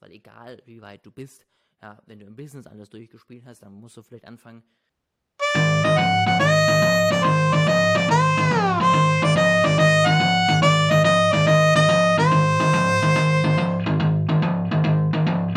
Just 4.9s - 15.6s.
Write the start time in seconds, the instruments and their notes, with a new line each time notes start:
5.42 harmonica D5
5.55 overdriven electric guitar G#2 D#3
5.84 overdriven electric guitar G#2 D#3, harmonica D#5
5.98 overdriven electric guitar G#2 F3, harmonica F#5
6.26 overdriven electric guitar G#2 F3, harmonica F#5
6.40 overdriven electric guitar G#2 D#3, harmonica D#5
6.68 overdriven electric guitar G#2 D#3
6.82 overdriven electric guitar G#2 F3
7.11 overdriven electric guitar G#2 F3, harmonica D5
7.24 overdriven electric guitar G#2 D#3, harmonica C5
7.53 overdriven electric guitar G#2 D#3, harmonica D5
7.67 overdriven electric guitar G#2 F3, harmonica D#5
7.95 overdriven electric guitar G#2 F3, harmonica D5
8.09 overdriven electric guitar G#2 D#3, harmonica C5
8.37 overdriven electric guitar G#2 D#3
8.51 overdriven electric guitar G#2 F3
8.61 harmonica A#4
8.80 overdriven electric guitar G#2 F3, harmonica C5
8.93 overdriven electric guitar G#2 D#3
9.22 overdriven electric guitar G#2 D#3, harmonica D5
9.36 overdriven electric guitar G#2 F3, harmonica D#5
9.64 overdriven electric guitar G#2 D#3, harmonica D5
9.78 overdriven electric guitar G#2 D#3, harmonica D#5
10.06 overdriven electric guitar G#2 D#3, harmonica F#5
10.20 overdriven electric guitar G#2 F3
10.48 overdriven electric guitar G#2 D#3
10.62 overdriven electric guitar G#2 D#3, harmonica D5
10.91 overdriven electric guitar G#2 D#3, harmonica D#5
11.04 overdriven electric guitar G#2 F3, harmonica D#5
11.33 overdriven electric guitar G#2 D#3, harmonica D5
11.47 overdriven electric guitar G#2 D#3, harmonica D#5
11.75 overdriven electric guitar G#2 D#3, harmonica D#5
11.89 overdriven electric guitar G#2 F3
12.18 overdriven electric guitar G#2 D#3, harmonica C5
12.32 overdriven electric guitar G#2 D#3
12.60 overdriven electric guitar G#2 D#3
12.73 overdriven electric guitar G#2 F3
13.03 overdriven electric guitar G#2 D#3
13.16 overdriven electric guitar G#2 D#3
13.44 overdriven electric guitar G#2 D#3
13.58 overdriven electric guitar G#2 F3
13.86 overdriven electric guitar G#2 D#3
14.00 overdriven electric guitar G#2 D#3
14.29 overdriven electric guitar G#2 D#3
14.42 overdriven electric guitar G#2 F3
14.71 overdriven electric guitar G#2 D#3
14.84 overdriven electric guitar G#2 D#3
15.13 overdriven electric guitar G#2 D#3
15.27 overdriven electric guitar G#2 F3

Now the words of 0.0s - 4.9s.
Weil egal wie weit du bist, ja, wenn du im Business alles durchgespielt hast, dann musst du vielleicht anfangen,